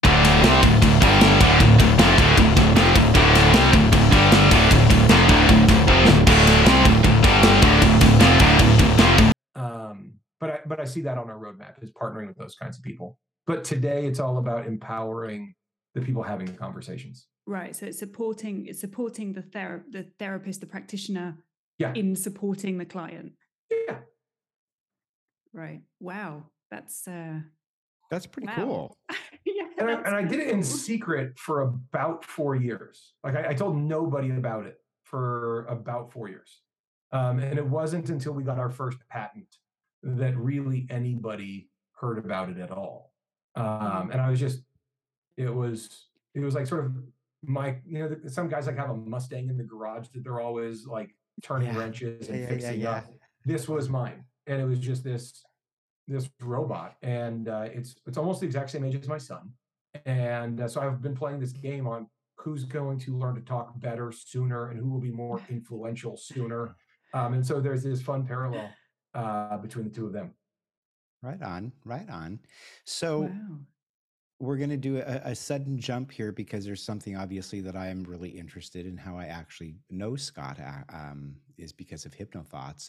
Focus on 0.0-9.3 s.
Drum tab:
CC |--------|--------|--------|--------|
RD |xxxxxxxx|xxxxxxxx|xxxxxxxx|xxxxxx--|
SD |-oo---o-|--o--oo-|-oo---o-|--o--o-o|
BD |o--ooo-o|oo-ooo-o|o--ooo-o|oo-oooo-|

CC |x-------|--------|
RD |-xxxxxxx|xxxxxxxx|
SD |-oo--oo-|-oo---o-|
BD |o--ooo-o|oo-ooo-o|